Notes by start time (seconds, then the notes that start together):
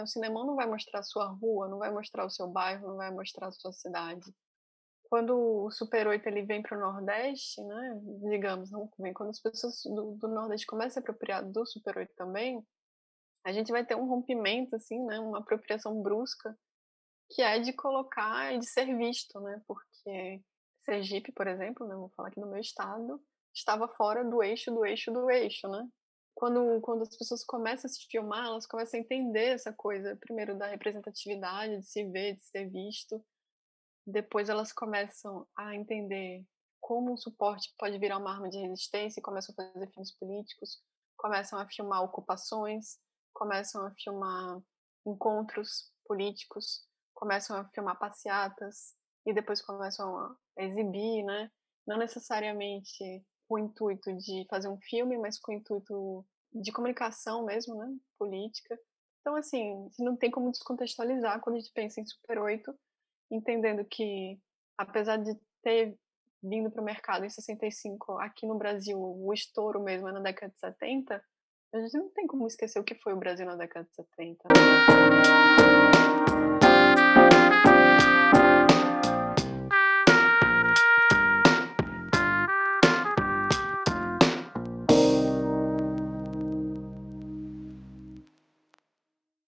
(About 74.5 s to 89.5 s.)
Already playing: D#3 C4 D4 A#4
74.54 A#4, finger snap, snare, closed hi-hat
74.88 A#1 D#3 C4 D4 A#4, kick, shaker
75.10 A#4
75.24 closed hi-hat
75.45 muted fingered electric bass stroke
75.58 G1 D#3 C4 D4 A#4, kick, closed hi-hat, shaker
75.93 finger snap, snare, closed hi-hat
76.27 F1, kick, shaker
76.61 G1 F3 C4 D4 F4 G4, kick, closed hi-hat
76.96 G4, shaker
77.16 F3 C4 D4 G4
77.31 F4, finger snap, snare, closed hi-hat
77.51 G#4
77.64 G1 F3 C4 D4 G4, kick, shaker
77.99 kick, closed hi-hat
78.21 muted fingered electric bass stroke
78.32 F1 F3 C4 D4 F4 G4, kick, shaker
78.69 finger snap, snare, closed hi-hat
79.03 A#1, closed hi-hat, shaker
79.37 C2, kick, closed hi-hat
79.71 G4
80.07 A#4, snare, closed hi-hat
80.42 A#1, kick
80.64 A#4
80.76 closed hi-hat
80.97 muted fingered electric bass stroke
81.10 G1, kick, closed hi-hat
81.45 snare, closed hi-hat
81.79 F1, kick
82.13 G1 F4, kick, closed hi-hat
82.48 G4
82.82 F4, snare, closed hi-hat
83.05 G#4
83.17 G1 G4, kick
83.51 kick, closed hi-hat
83.73 muted fingered electric bass stroke
83.86 F1 F4, kick, closed hi-hat
84.21 snare, closed hi-hat
84.55 A#1
84.88 C2 D#3 C4 D#4 A#4 D5, kick, open hi-hat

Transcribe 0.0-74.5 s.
O cinema não vai mostrar a sua rua, não vai mostrar o seu bairro, não vai mostrar a sua cidade. Quando o Super 8 ele vem para o Nordeste, né? Digamos, não vem quando as pessoas do, do Nordeste começam a se apropriar do Super 8 também, a gente vai ter um rompimento assim, né? Uma apropriação brusca que é de colocar e de ser visto, né? Porque Sergipe, por exemplo, né, vou falar aqui no meu estado, estava fora do eixo do eixo do eixo, né? Quando, quando as pessoas começam a se filmar, elas começam a entender essa coisa, primeiro da representatividade, de se ver, de ser visto. Depois elas começam a entender como um suporte pode virar uma arma de resistência e começam a fazer filmes políticos, começam a filmar ocupações, começam a filmar encontros políticos, começam a filmar passeatas e depois começam a exibir, né? Não necessariamente com o intuito de fazer um filme, mas com o intuito de comunicação mesmo, né? Política. Então, assim, não tem como descontextualizar quando a gente pensa em Super 8, entendendo que, apesar de ter vindo para o mercado em 65, aqui no Brasil, o estouro mesmo é na década de 70, a gente não tem como esquecer o que foi o Brasil na década de 70,